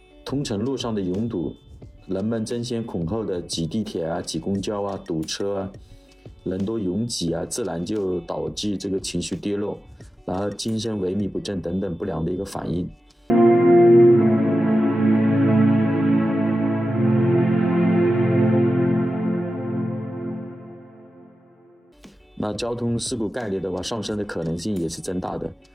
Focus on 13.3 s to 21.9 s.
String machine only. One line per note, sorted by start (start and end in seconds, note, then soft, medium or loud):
13.30 14.02 A#3 medium
13.30 14.02 C4 medium
13.30 14.01 F4 medium
14.05 16.81 A3 medium
14.05 16.81 C#4 medium
14.05 16.81 E4 medium
16.84 20.25 A3 medium
16.84 20.25 C4 medium
16.84 20.25 F4 medium